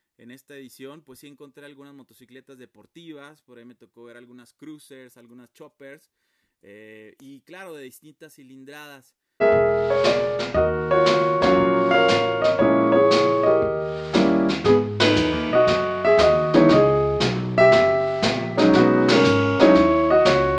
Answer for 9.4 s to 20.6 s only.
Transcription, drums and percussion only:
9.52 brush sweep, kick
10.04 snare, hi-hat pedal
10.39 snare
10.55 brush sweep, kick
11.06 snare, hi-hat pedal
11.42 snare
11.57 brush sweep, kick
12.08 snare, hi-hat pedal
12.44 snare
12.60 brush sweep, kick
13.11 snare, hi-hat pedal
13.62 brush sweep, kick
14.13 snare, hi-hat pedal
14.48 snare
14.64 brush sweep, kick, snare
15.00 snare, ride
15.16 hi-hat pedal
15.67 brush sweep, kick, snare
16.18 kick, snare, hi-hat pedal
16.53 snare
16.69 brush sweep, kick, snare
17.20 kick, snare, hi-hat pedal
17.72 brush sweep, kick, snare
18.22 kick, snare, hi-hat pedal
18.58 snare
18.73 brush sweep, kick, snare
19.08 snare, ride
19.24 hi-hat pedal
19.59 snare
19.75 brush sweep, kick, snare
20.25 kick, snare, hi-hat pedal

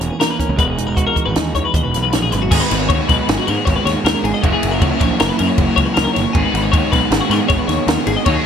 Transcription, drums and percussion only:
0.01 closed hi-hat
0.21 snare, closed hi-hat
0.40 kick, closed hi-hat
0.59 kick, closed hi-hat
0.78 closed hi-hat
0.97 kick, closed hi-hat
1.16 kick, closed hi-hat
1.36 snare, closed hi-hat
1.55 kick, closed hi-hat
1.74 kick, closed hi-hat
1.94 snare, closed hi-hat
2.13 snare, closed hi-hat
2.32 snare, closed hi-hat
2.51 kick, crash
2.71 snare, ride
2.90 kick, ride
3.09 kick, snare, ride
3.29 snare, ride
3.48 ride
3.67 kick, snare, ride
3.87 snare, ride
4.06 snare, ride
4.25 ride
4.44 kick, ride
4.63 ride
4.82 kick, ride
5.01 kick, ride
5.20 snare, ride
5.39 ride
5.58 kick, ride
5.77 kick, ride
5.97 snare, ride
6.16 snare, ride
6.35 kick, ride
6.55 snare, ride
6.73 kick, ride
6.93 kick, snare, ride
7.12 snare, ride
7.31 snare, ride
7.50 kick, snare, ride
7.69 snare, ride
7.88 snare, ride
8.07 ride
8.26 kick, ride

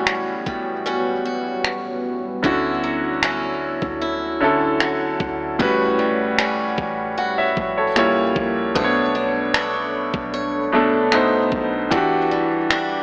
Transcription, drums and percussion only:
0.07 finger snap
0.46 kick
1.65 finger snap
2.44 kick
3.23 finger snap
3.82 kick
4.80 finger snap
5.20 kick
5.60 kick
6.39 finger snap
6.78 kick
7.57 kick
7.96 finger snap
8.36 kick
8.76 kick
9.54 finger snap
10.14 kick
11.12 finger snap
11.52 kick
11.91 kick
12.71 finger snap

